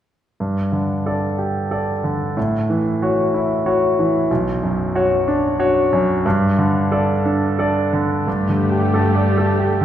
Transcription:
0.40 grand piano G2
0.72 grand piano D3
1.06 grand piano A4 D5
1.38 grand piano G4
1.71 grand piano A4 D5
2.04 grand piano D3
2.37 grand piano A2
2.70 grand piano E3
3.02 grand piano F#4 C#5
3.34 grand piano E4
3.66 grand piano F#4 C#5
3.99 grand piano E3
4.31 grand piano B1
4.63 grand piano F#2
4.95 grand piano F#4 C#5
5.28 grand piano D4
5.59 grand piano F#4 C#5
5.93 grand piano F#2
6.26 grand piano G2
6.58 grand piano D3
6.92 grand piano A4 D5
7.25 grand piano D4
7.59 grand piano A4 D5
7.93 grand piano D3
8.26 cello section G2, grand piano G2, viola section A3 G4
8.49 grand piano D3
8.71 grand piano G4
8.94 grand piano A4
9.16 grand piano D5
9.38 grand piano A4
9.59 grand piano G4
9.81 grand piano D3

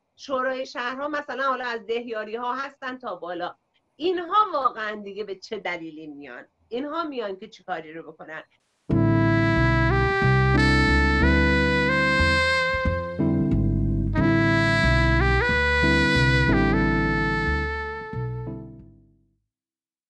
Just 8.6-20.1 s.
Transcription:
8.89 upright bass A1, tine electric piano D3 G3 C4 E4
8.94 muted trumpet E4
9.56 upright bass B1
9.91 muted trumpet G4
10.10 muted upright bass stroke
10.22 upright bass C2
10.54 tine electric piano G3 C4 D4 E4, muted trumpet A4
10.88 upright bass C#2
11.20 upright bass D2, tine electric piano D3 G3 C4 E4, muted trumpet B4
11.89 muted trumpet C5
12.19 upright bass E2
12.73 muted upright bass stroke
12.85 upright bass F2
13.19 tine electric piano D3 G3 C4 E4
13.40 muted upright bass stroke
13.51 upright bass G#1
14.14 upright bass A1, tine electric piano D3 G3 C4, muted trumpet D#4
14.19 tine electric piano D4, muted trumpet E4
14.25 tine electric piano E4
14.83 upright bass B1
15.21 muted trumpet G4
15.37 muted upright bass stroke
15.41 muted trumpet B4
15.49 upright bass D2
15.82 tine electric piano D3 G3 C4 E4
16.03 muted upright bass stroke
16.15 upright bass C2
16.48 upright bass A1, tine electric piano D3 G3 C4 E4
16.53 muted trumpet G4
16.74 muted trumpet A4
17.47 upright bass D2
18.01 muted upright bass stroke
18.13 upright bass B1
18.46 tine electric piano D3 G3 C4 E4
18.79 upright bass G#1

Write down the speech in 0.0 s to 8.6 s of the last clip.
شورای شهرها مثلا حالا از دهیاری ها هستن تا بالا. اینها واقعا دیگه به چه دلیلی میان؟ اینها میان که چیکاری رو بکنن؟